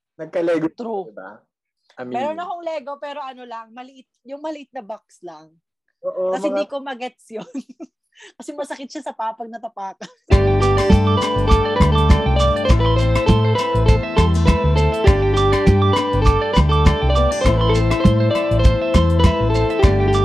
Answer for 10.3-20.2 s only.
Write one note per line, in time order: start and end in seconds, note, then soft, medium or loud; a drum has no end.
10.31 10.78 G1 loud
10.31 11.50 G2 medium
10.31 12.69 D3 medium
10.31 10.92 A3 medium
10.31 10.61 D4 medium
10.31 10.59 G4 medium
10.31 10.46 D5 medium
10.31 12.68 D5 medium
10.31 12.67 G5 medium
10.31 15.03 A5 medium
10.31 kick medium
10.31 cross-stick medium
10.31 closed hi-hat soft
10.31 muted conga soft
10.31 low agogo medium
10.31 shekere medium
10.47 10.60 G5 medium
10.60 10.78 B3 medium
10.60 10.89 G4 medium
10.60 10.76 D6 medium
10.60 closed hi-hat soft
10.60 shekere medium
10.77 11.20 D4 soft
10.77 10.90 D5 medium
10.77 cross-stick medium
10.77 closed hi-hat soft
10.77 low agogo medium
10.90 11.15 G2 medium
10.90 11.81 A3 medium
10.90 11.17 A4 medium
10.90 11.05 G5 medium
10.90 kick medium
10.90 closed hi-hat soft
10.90 high conga medium
10.90 shekere medium
11.07 11.20 D6 medium
11.17 11.47 B4 medium
11.17 muted conga soft
11.17 shekere medium
11.21 12.66 D4 medium
11.21 cross-stick medium
11.21 closed hi-hat soft
11.21 low agogo medium
11.36 11.59 G1 medium
11.36 closed hi-hat soft
11.48 12.09 G2 medium
11.48 11.76 A4 medium
11.48 11.64 D6 medium
11.48 kick medium
11.48 muted conga soft
11.48 shekere medium
11.52 closed hi-hat soft
11.65 11.78 D5 medium
11.76 11.92 B4 loud
11.80 12.16 D2 medium
11.80 13.30 A3 medium
11.80 kick medium
11.80 cross-stick medium
11.80 closed hi-hat soft
11.80 muted conga soft
11.80 high conga medium
11.80 low agogo medium
11.92 12.36 A4 medium
11.92 12.08 D6 medium
11.98 closed hi-hat soft
12.10 12.40 F#2 medium
12.10 12.24 D5 medium
12.10 kick medium
12.10 cross-stick medium
12.10 closed hi-hat medium
12.10 high conga medium
12.10 low agogo medium
12.10 shekere medium
12.26 12.49 C2 medium
12.26 12.39 G5 medium
12.36 12.65 D5 medium
12.36 12.54 D6 medium
12.36 shekere medium
12.40 12.70 G2 medium
12.40 closed hi-hat medium
12.56 12.69 D5 medium
12.56 closed hi-hat soft
12.65 12.70 C5 medium
12.65 shekere medium
12.69 13.15 A1 loud
12.69 13.89 A2 medium
12.69 14.47 E4 medium
12.69 15.05 C5 medium
12.69 15.05 E5 medium
12.69 kick medium
12.69 cross-stick medium
12.69 closed hi-hat soft
12.69 muted conga soft
12.69 low agogo medium
12.80 12.96 B4 medium
12.86 12.98 C6 medium
12.96 13.26 C5 loud
12.96 13.13 C5 medium
12.96 closed hi-hat soft
12.96 shekere medium
13.01 13.59 C4 medium
13.15 13.28 E5 medium
13.15 cross-stick medium
13.15 closed hi-hat soft
13.15 low agogo medium
13.26 13.52 A2 medium
13.26 14.18 A3 medium
13.26 13.55 A4 medium
13.26 13.43 C6 medium
13.26 kick medium
13.26 closed hi-hat medium
13.26 high conga medium
13.26 shekere medium
13.45 13.57 C5 medium
13.55 13.84 B4 medium
13.55 13.73 E5 medium
13.55 closed hi-hat medium
13.55 muted conga soft
13.55 low agogo medium
13.55 shekere medium
13.60 14.77 C4 medium
13.74 13.97 A1 medium
13.74 closed hi-hat soft
13.86 15.08 E2 medium
13.86 13.94 A4 medium
13.86 14.03 C5 medium
13.86 kick medium
13.86 closed hi-hat medium
13.86 muted conga soft
13.86 shekere medium
14.03 14.16 E5 medium
14.17 14.53 E2 medium
14.17 14.35 G3 medium
14.17 14.25 A4 medium
14.17 14.32 C6 medium
14.17 kick medium
14.17 cross-stick medium
14.17 closed hi-hat soft
14.17 muted conga soft
14.17 high conga medium
14.17 low agogo medium
14.17 shekere medium
14.34 15.08 A3 soft
14.34 closed hi-hat soft
14.46 15.07 E4 medium
14.46 14.75 B4 medium
14.46 14.62 E5 medium
14.46 kick medium
14.46 cross-stick medium
14.46 closed hi-hat medium
14.46 high conga medium
14.46 low agogo medium
14.46 shekere medium
14.64 14.86 D2 medium
14.76 15.04 C4 medium
14.76 15.07 A4 medium
14.76 14.91 C5 medium
14.76 closed hi-hat soft
14.76 shekere medium
14.92 15.05 E5 medium
14.92 closed hi-hat soft
15.04 15.53 G1 medium
15.04 16.26 G2 medium
15.04 15.32 G4 medium
15.04 15.21 D5 medium
15.04 kick medium
15.04 cross-stick medium
15.04 closed hi-hat soft
15.04 muted conga soft
15.04 low agogo medium
15.04 shekere medium
15.09 15.37 D4 medium
15.09 17.44 D5 medium
15.09 17.43 G5 medium
15.09 20.25 A5 medium
15.22 15.35 G5 medium
15.34 15.91 G4 medium
15.34 15.51 D6 medium
15.34 closed hi-hat soft
15.34 shekere medium
15.39 15.97 D4 medium
15.52 15.65 D5 medium
15.52 cross-stick medium
15.52 closed hi-hat soft
15.52 low agogo medium
15.66 15.90 G2 medium
15.66 15.81 G5 medium
15.66 muted steel-string acoustic guitar stroke medium
15.66 kick medium
15.66 closed hi-hat soft
15.66 high conga medium
15.66 shekere medium
15.82 16.56 A3 soft
15.82 15.95 D6 medium
15.93 16.21 B4 loud
15.93 cross-stick medium
15.93 closed hi-hat soft
15.93 muted conga soft
15.93 low agogo medium
15.93 shekere medium
15.98 17.16 D4 medium
16.13 16.36 G1 medium
16.13 closed hi-hat soft
16.22 16.53 A4 medium
16.22 16.40 D6 medium
16.22 shekere medium
16.27 17.42 G2 medium
16.27 kick medium
16.27 closed hi-hat soft
16.27 muted conga soft
16.41 16.54 D5 medium
16.53 16.91 D2 medium
16.53 16.58 B4 medium
16.53 kick medium
16.53 cross-stick medium
16.53 closed hi-hat soft
16.53 muted conga soft
16.53 high conga medium
16.53 low agogo medium
16.53 shekere medium
16.58 17.46 A3 medium
16.69 17.09 A4 medium
16.69 16.84 D6 medium
16.69 closed hi-hat soft
16.85 17.43 G4 medium
16.85 17.00 D5 medium
16.85 kick medium
16.85 cross-stick medium
16.85 closed hi-hat soft
16.85 high conga medium
16.85 low agogo medium
16.85 shekere medium
17.02 17.25 C2 medium
17.02 17.14 G5 medium
17.10 17.40 D5 medium
17.15 17.32 B3 medium
17.15 17.30 D6 medium
17.15 closed hi-hat soft
17.15 shekere medium
17.31 17.45 D4 soft
17.31 17.43 D5 medium
17.31 closed hi-hat soft
17.41 18.64 A2 medium
17.41 17.57 C5 medium
17.41 19.80 C5 medium
17.41 19.80 E5 medium
17.41 shekere medium
17.46 17.91 A1 loud
17.46 19.80 E3 medium
17.46 18.05 A3 medium
17.46 17.75 C4 medium
17.46 19.25 E4 medium
17.46 kick medium
17.46 cross-stick medium
17.46 closed hi-hat soft
17.46 muted conga soft
17.46 low agogo medium
17.57 17.73 B4 medium
17.57 17.73 C6 medium
17.69 17.78 A4 medium
17.75 18.35 C4 medium
17.75 17.89 C5 medium
17.75 closed hi-hat soft
17.75 shekere medium
17.90 18.03 E5 medium
17.90 cross-stick medium
17.90 closed hi-hat medium
17.90 low agogo medium
18.00 18.30 C5 medium
18.00 18.18 C6 medium
18.05 18.28 A2 medium
18.05 18.95 A3 medium
18.05 kick medium
18.05 closed hi-hat medium
18.05 high conga medium
18.05 shekere medium
18.20 18.33 C5 medium
18.31 18.59 D5 medium
18.35 19.54 C4 medium
18.35 18.49 E5 medium
18.35 closed hi-hat medium
18.35 muted conga soft
18.35 low agogo medium
18.51 18.73 A1 medium
18.51 closed hi-hat soft
18.59 19.19 C5 medium
18.64 19.84 E2 medium
18.64 18.79 C5 medium
18.64 kick medium
18.64 closed hi-hat soft
18.64 muted conga soft
18.64 shekere medium
18.82 18.93 E5 medium
18.94 19.29 E2 medium
18.94 19.85 A3 medium
18.94 19.09 C6 medium
18.94 kick medium
18.94 cross-stick medium
18.94 closed hi-hat soft
18.94 muted conga soft
18.94 high conga medium
18.94 low agogo medium
18.94 shekere medium
19.10 closed hi-hat soft
19.20 19.49 B4 medium
19.24 19.84 E4 medium
19.24 19.39 E5 medium
19.24 kick medium
19.24 cross-stick medium
19.24 closed hi-hat medium
19.24 high conga medium
19.24 low agogo medium
19.24 shekere medium
19.40 19.63 A1 medium
19.50 19.79 A4 medium
19.54 19.81 C4 soft
19.54 19.69 C5 medium
19.54 closed hi-hat soft
19.54 shekere medium
19.70 19.82 E5 medium
19.70 closed hi-hat soft
19.79 20.07 G4 medium
19.79 20.25 D5 medium
19.79 20.25 G5 medium
19.79 low agogo medium
19.84 20.25 G1 loud
19.84 20.25 G2 medium
19.84 20.25 D3 medium
19.84 20.25 A3 medium
19.84 20.14 D4 medium
19.84 19.98 D5 medium
19.84 kick medium
19.84 cross-stick medium
19.84 closed hi-hat soft
19.84 muted conga soft
19.84 shekere medium
20.00 20.12 G5 medium
20.08 20.25 G4 medium
20.13 20.25 D4 medium
20.13 20.25 D6 medium
20.13 closed hi-hat soft
20.13 shekere medium